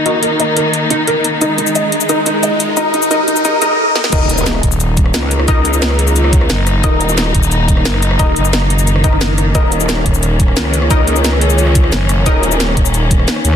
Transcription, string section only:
0.00 3.75 D#3 medium
0.00 1.39 A#3 medium
0.00 3.75 D#4 medium
1.41 3.76 G#3 medium
4.12 13.55 D#3 medium
4.12 13.55 A#3 medium
4.12 9.53 D#4 medium
9.55 13.55 C#4 medium

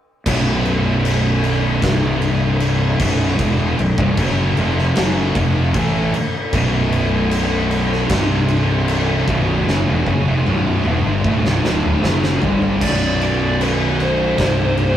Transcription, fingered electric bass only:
0.26 1.79 B0 medium
1.82 2.96 C1 loud
3.00 3.37 B0 medium
3.39 3.76 E1 loud
3.79 3.97 B0 medium
3.98 4.17 C1 loud
4.18 4.54 F#1 loud
4.58 4.94 F1 loud
4.97 5.33 F#1 medium
5.36 5.72 F1 medium
5.74 6.11 A1 loud
6.15 muted fingered electric bass stroke soft
6.53 8.06 B0 medium
8.10 9.24 C1 loud
9.28 9.65 B0 loud
9.69 9.86 F#1 loud
9.89 10.06 E1 loud
10.07 10.25 F#1 loud
10.28 10.45 F1 loud
10.48 10.84 B0 medium
10.87 11.04 E1 loud
11.06 11.24 G1 loud
11.24 11.43 D1 loud
11.46 11.63 C1 loud
11.65 12.01 D1 medium
12.04 12.40 F#1 medium
12.44 12.80 G1 medium
12.82 14.35 B0 medium
14.39 14.97 C1 loud

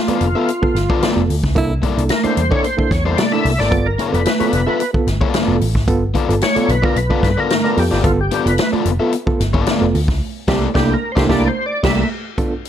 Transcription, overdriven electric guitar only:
0.08 0.26 B3 medium
0.08 0.26 F4 medium
0.08 0.25 A4 medium
0.08 0.25 D5 medium
0.35 0.49 B3 medium
0.35 0.49 F4 medium
0.35 0.48 A4 medium
0.35 0.48 E5 medium
0.90 1.01 B3 medium
0.90 1.02 F4 medium
0.90 1.02 A4 medium
0.90 1.02 D5 medium
1.02 1.20 B3 medium
1.02 1.20 F4 medium
1.02 1.20 A4 medium
1.02 1.21 D5 medium
1.82 2.00 A#3 medium
1.82 2.01 E4 medium
1.82 2.01 A4 medium
1.82 2.01 D5 loud
2.24 2.42 A#3 medium
2.24 2.41 E4 medium
2.24 2.41 A4 medium
2.24 2.41 D5 medium
2.51 2.65 A#3 medium
2.51 2.64 E4 medium
2.51 2.64 A4 medium
2.51 2.64 D5 medium
3.06 3.23 A#3 medium
3.06 3.23 E4 medium
3.06 3.22 A4 medium
3.06 3.22 D5 medium
3.32 3.50 A#3 medium
3.32 3.49 E4 medium
3.32 3.49 A4 medium
3.32 3.49 D5 medium
3.59 3.72 A#3 medium
3.59 3.72 E4 medium
3.59 3.72 A4 medium
3.59 3.72 D5 medium
3.99 4.19 B3 medium
3.99 4.20 F4 medium
3.99 4.20 A4 medium
3.99 4.20 D5 medium
4.40 4.61 B3 medium
4.40 4.61 F4 medium
4.40 4.60 A4 medium
4.40 4.60 D5 medium
4.67 4.81 B3 medium
4.67 4.80 F4 medium
4.67 4.80 A4 medium
4.67 4.80 E5 medium
5.21 5.32 B3 medium
5.21 5.33 F4 medium
5.21 5.34 A4 medium
5.21 5.34 D5 medium
5.33 5.54 B3 medium
5.33 5.55 F4 medium
5.33 5.55 A4 medium
5.33 5.55 D5 medium
6.14 6.32 B3 medium
6.14 6.33 F4 medium
6.14 6.33 A4 medium
6.14 6.33 D5 medium
6.55 6.74 B3 medium
6.55 6.73 F4 medium
6.55 6.73 A4 medium
6.55 6.72 D5 medium
6.82 6.97 B3 medium
6.82 6.96 F4 medium
6.82 6.96 A4 medium
6.82 6.95 D5 medium
7.10 7.28 B3 medium
7.10 7.28 F4 medium
7.10 7.27 A4 loud
7.10 7.27 D5 medium
7.37 7.51 B3 medium
7.37 7.51 F4 medium
7.37 7.50 A4 medium
7.37 7.50 D5 medium
7.64 7.82 B3 medium
7.64 7.81 F4 medium
7.64 7.81 A4 medium
7.64 7.81 D5 medium
7.91 8.05 B3 medium
7.91 8.04 F4 medium
7.91 8.04 A4 medium
7.91 8.04 D5 medium
8.32 8.49 B3 medium
8.32 8.50 F4 medium
8.32 8.50 A4 medium
8.32 8.50 D5 medium
8.73 8.90 B3 medium
8.73 8.90 F4 medium
8.73 8.90 A4 medium
8.73 8.89 D5 medium
9.00 9.13 B3 soft
9.00 9.13 F4 medium
9.00 9.13 A4 medium
9.00 9.12 E5 medium
9.53 9.65 B3 medium
9.53 9.65 F4 medium
9.53 9.66 A4 medium
9.53 9.66 D5 medium
9.66 9.84 B3 medium
9.66 9.84 F4 medium
9.66 9.85 A4 medium
9.66 9.85 D5 medium
10.48 10.67 A#3 loud
10.48 10.67 E4 loud
10.48 10.68 A4 loud
10.48 10.68 D5 loud
10.74 10.94 A#3 loud
10.74 10.94 E4 loud
10.74 10.94 A4 loud
10.74 10.93 D5 loud
11.16 11.28 A#3 loud
11.16 11.27 E4 loud
11.16 11.27 A4 loud
11.16 11.27 D5 medium
11.29 11.49 A#3 loud
11.29 11.49 E4 loud
11.29 11.49 A4 medium
11.29 11.48 D5 medium
11.84 12.03 A#3 loud
11.84 12.03 E4 loud
11.84 12.03 A4 loud
11.84 12.02 D5 loud

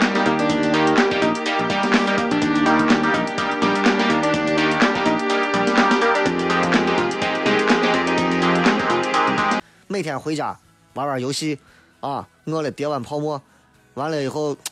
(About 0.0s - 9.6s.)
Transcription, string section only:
0.00 2.38 D#3 medium
0.00 6.22 A#3 medium
0.00 9.60 G4 medium
2.42 6.22 D4 medium
6.26 9.60 D#3 medium
6.26 9.60 F3 medium
6.26 9.60 C4 medium
6.26 9.60 G#4 medium

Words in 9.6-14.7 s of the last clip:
每天回家玩玩游戏，啊，饿了叠碗泡沫，完了以后